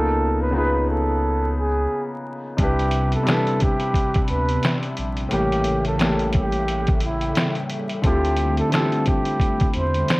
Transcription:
Already playing: sub bass C#2, felt piano C#3 A#3 B3 D#4 F4, flugelhorn A4
0.42 flugelhorn B4
0.51 felt piano C#3 B3 D#4
0.56 felt piano F4 G#4, flugelhorn B4
0.64 felt piano B4
0.90 flugelhorn A4
1.58 flugelhorn G#4
2.57 sub bass C2, felt piano C3 G3 D4, analog synth pad C3 G3 B3 D4 E5, kick, closed hi-hat
2.61 felt piano E4 B4, flugelhorn G4
2.79 closed hi-hat
2.91 closed hi-hat
3.12 flugelhorn A4, closed hi-hat
3.23 felt piano C3 G3 D4, closed hi-hat
3.28 felt piano E4 B4, flugelhorn A4, finger snap, snare
3.47 closed hi-hat
3.60 flugelhorn G4, kick, closed hi-hat
3.80 closed hi-hat
3.94 kick, closed hi-hat
4.14 kick, closed hi-hat
4.28 sub bass D2, flugelhorn B4, closed hi-hat
4.49 closed hi-hat
4.63 finger snap, snare, closed hi-hat
4.83 closed hi-hat
4.97 sub bass A#1, closed hi-hat
5.17 closed hi-hat
5.29 sub bass A1, felt piano A2 E3 A#3, analog synth pad C#3 A#3 A4, closed hi-hat
5.33 felt piano C#4 G4, flugelhorn G4
5.52 closed hi-hat
5.64 closed hi-hat
5.85 flugelhorn A4, closed hi-hat
5.97 felt piano A2 E3 A#3, snare, closed hi-hat
6.01 felt piano C#4 G4, flugelhorn A4, finger snap
6.19 closed hi-hat
6.33 flugelhorn G4, kick, closed hi-hat
6.52 closed hi-hat
6.68 closed hi-hat
6.87 kick, closed hi-hat
7.00 closed hi-hat
7.05 flugelhorn E4
7.21 closed hi-hat
7.35 finger snap, snare, closed hi-hat
7.55 closed hi-hat
7.69 closed hi-hat
7.89 closed hi-hat
8.02 sub bass D2, felt piano D3 A3 C4, analog synth pad D3 A3 C4, kick, closed hi-hat
8.06 felt piano E4 F4 G4, flugelhorn G4
8.25 closed hi-hat
8.37 closed hi-hat
8.58 flugelhorn A4, closed hi-hat
8.69 felt piano D3 A3 C4, closed hi-hat
8.74 felt piano E4 F4 G4, flugelhorn A4, finger snap, snare
8.92 closed hi-hat
9.06 flugelhorn G4, kick, closed hi-hat
9.25 closed hi-hat
9.40 kick, closed hi-hat
9.60 kick, closed hi-hat
9.74 sub bass E2, flugelhorn C5, closed hi-hat
9.94 closed hi-hat
10.08 finger snap, snare, closed hi-hat

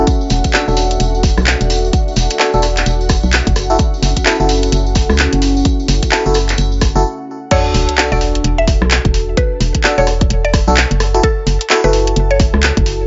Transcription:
Already playing: ambient pad A4 E5 F#5
0.07 ambient pad D4 F#4 F#5, kick, closed hi-hat, tambourine
0.21 tambourine
0.30 fm bass E1, open hi-hat, tambourine
0.44 kick, closed hi-hat, tambourine
0.53 fm electric piano D4 F#4 A4, clap, tambourine
0.68 fm bass E1, fm electric piano D4 F#4 A4, tambourine
0.77 open hi-hat, tambourine
0.91 closed hi-hat, tambourine
1.00 fm bass E1, closed hi-hat, tambourine
1.15 tambourine
1.23 kick, open hi-hat, tambourine
1.38 fm bass B1, cross-stick, tambourine
1.47 clap, closed hi-hat, tambourine
1.60 fm bass E1, closed hi-hat, tambourine
1.70 open hi-hat, tambourine
1.85 tambourine
1.93 kick, closed hi-hat, tambourine
2.08 tambourine
2.16 fm bass E1, open hi-hat, tambourine
2.30 closed hi-hat, tambourine
2.40 fm electric piano D4 F#4 A4, clap, tambourine
2.54 fm bass E1, fm electric piano D4 F#4 A4, tambourine
2.62 cross-stick, open hi-hat, tambourine
2.77 clap, closed hi-hat, tambourine
2.86 fm bass E1, closed hi-hat, tambourine
3.01 tambourine
3.09 kick, cross-stick, open hi-hat, tambourine
3.23 fm bass B1, tambourine
3.33 clap, closed hi-hat, tambourine
3.47 fm bass F#1, kick, closed hi-hat, tambourine
3.56 ambient pad C#4, cross-stick, open hi-hat, tambourine
3.70 fm electric piano E4 F#4 A4, tambourine
3.79 kick, closed hi-hat, tambourine
3.94 tambourine
4.02 fm bass F#1, open hi-hat, tambourine
4.16 kick, closed hi-hat, tambourine
4.26 fm electric piano E4 F#4 A4, clap, tambourine
4.40 fm bass F#1, fm electric piano E4 F#4 A4, tambourine
4.49 open hi-hat, tambourine
4.63 closed hi-hat, tambourine
4.72 fm bass F#1, closed hi-hat, tambourine
4.86 tambourine
4.95 kick, open hi-hat, tambourine
5.09 fm bass C#2, cross-stick, tambourine
5.19 clap, closed hi-hat, tambourine
5.33 fm bass F#1, closed hi-hat, tambourine
5.42 open hi-hat, tambourine
5.57 tambourine
5.65 kick, closed hi-hat, tambourine
5.80 tambourine
5.88 fm bass F#1, open hi-hat, tambourine
6.02 kick, closed hi-hat, tambourine
6.12 fm electric piano E4 F#4 A4, clap, tambourine
6.26 fm bass F#1, fm electric piano E4 F#4 A4, tambourine
6.34 cross-stick, open hi-hat, tambourine
6.49 clap, closed hi-hat, tambourine
6.58 fm bass F#1, closed hi-hat, tambourine
6.72 tambourine
6.81 kick, cross-stick, open hi-hat, tambourine
6.95 fm bass F#1, fm electric piano E4 F#4 A4, tambourine
7.51 fm electric piano D4 F#4 A4, ambient pad A4 A5, synth pluck C#5, kick, closed hi-hat, crash, sub drop
7.74 fm bass E1, open hi-hat
7.89 closed hi-hat
7.98 fm electric piano D4 F#4 A4, clap
8.12 fm bass E1, fm electric piano D4 F#4 A4, synth pluck D5
8.21 open hi-hat
8.35 closed hi-hat
8.44 fm bass E1, closed hi-hat
8.58 synth pluck E5
8.68 kick, open hi-hat
8.82 fm bass B1, cross-stick
8.91 clap, closed hi-hat
9.05 fm bass E1, kick, closed hi-hat
9.14 open hi-hat
9.37 synth pluck B4, kick, closed hi-hat
9.60 fm bass E1, open hi-hat
9.75 kick, closed hi-hat
9.84 fm electric piano D4 F#4 A4, clap
9.98 fm bass E1, fm electric piano D4 F#4 A4, synth pluck C#5
10.07 cross-stick, open hi-hat
10.21 kick, closed hi-hat
10.30 fm bass E1, closed hi-hat
10.45 synth pluck D5
10.54 kick, cross-stick, open hi-hat
10.68 fm bass B1, fm electric piano D4 F#4 A4
10.77 clap, closed hi-hat
10.91 fm bass F#1, closed hi-hat
11.00 cross-stick, open hi-hat
11.14 fm electric piano E4 F#4 A4, closed hi-hat
11.23 synth pluck A4, kick, closed hi-hat
11.47 fm bass F#1, open hi-hat
11.61 closed hi-hat
11.70 fm electric piano E4 F#4 A4, clap
11.84 fm bass F#1, fm electric piano E4 F#4 A4, synth pluck B4
11.93 open hi-hat
12.07 closed hi-hat
12.16 fm bass F#1, closed hi-hat
12.31 synth pluck C#5
12.40 kick, open hi-hat
12.54 fm bass C#2, cross-stick
12.63 clap, closed hi-hat
12.77 fm bass F#1, kick, closed hi-hat
12.86 open hi-hat

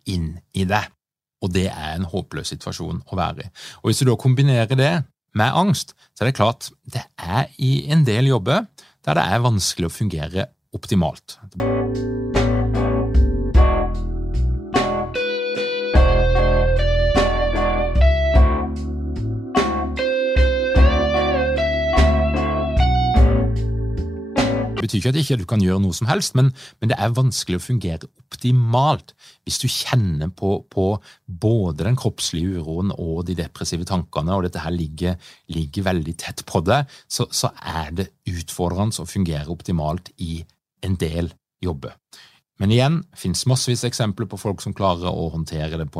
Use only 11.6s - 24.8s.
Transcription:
Already playing: upright bass A1, clean electric guitar B3 C#4, tonewheel organ B3 C#4 G4 A4
11.60 clean electric guitar G3
11.95 closed hi-hat
12.34 upright bass A1, clean electric guitar G3 B3 C#4, snare, closed hi-hat
12.74 clean electric guitar A2 G3 B3 C#4, closed hi-hat
13.14 upright bass F#1, kick, closed hi-hat
13.54 upright bass E1, clean electric guitar E3 G#3 D4 F#4, tonewheel organ G#3 D4 E4 F#4, kick, closed hi-hat
13.94 closed hi-hat
14.34 upright bass B1, closed hi-hat
14.73 upright bass E1, clean electric guitar D4 F#4, snare, closed hi-hat
14.77 clean electric guitar G#3
15.15 electric slide guitar B4, closed hi-hat
15.55 electric slide guitar B4, snare, closed hi-hat
15.94 upright bass E1, clean electric guitar E3 G#3 D4 F#4, electric slide guitar C5, kick, closed hi-hat
16.35 clean electric guitar G#3 D4 F#4, closed hi-hat
16.76 electric slide guitar D5, closed hi-hat
17.15 upright bass E1, clean electric guitar G#3 D4 F#4, snare, closed hi-hat
17.53 clean electric guitar E3 G#3 D4 F#4, closed hi-hat
17.95 upright bass C#2, kick, closed hi-hat
18.01 electric slide guitar E5
18.34 upright bass D2, clean electric guitar D3 C4 E4 F#4, tonewheel organ C4 D4 E4 F#4, kick, closed hi-hat
18.76 closed hi-hat
19.16 upright bass A1, closed hi-hat
19.55 upright bass D2, clean electric guitar C4 E4 F#4, snare, closed hi-hat
19.96 electric slide guitar C5, closed hi-hat
20.36 electric slide guitar C5, kick, snare, closed hi-hat
20.75 upright bass D2, clean electric guitar D3 C4 E4 F#4, kick, closed hi-hat
20.79 electric slide guitar D5
21.14 clean electric guitar C4 E4 F#4, closed hi-hat
21.38 electric slide guitar C5
21.56 electric slide guitar E5, closed hi-hat
21.93 upright bass D2, clean electric guitar C4 E4 F#4, closed hi-hat
21.97 snare
22.34 clean electric guitar D3 C4 E4 F#4, closed hi-hat
22.77 upright bass B1, electric slide guitar F#5, kick, closed hi-hat
23.14 upright bass A1, clean electric guitar A2 G3 B3 C#4, tonewheel organ A3 C#4 G4 A4, kick, closed hi-hat
23.56 closed hi-hat
23.97 upright bass E2, closed hi-hat
24.36 upright bass A1, clean electric guitar G3 B3 C#4, snare, closed hi-hat
24.77 closed hi-hat

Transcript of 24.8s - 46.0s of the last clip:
betyr ikke at ikke du kan gjøre noe som helst, men, men, det er vanskelig å fungere optimalt hvis du kjenner på, på, både den kroppslige uroen og de depressive tankene, og dette her ligger, ligger veldig tett på deg, så, så er det utfordrende å fungere optimalt i en del jobber. Men igjen, det finnes massevis eksempler på folk som klarer å håndtere det på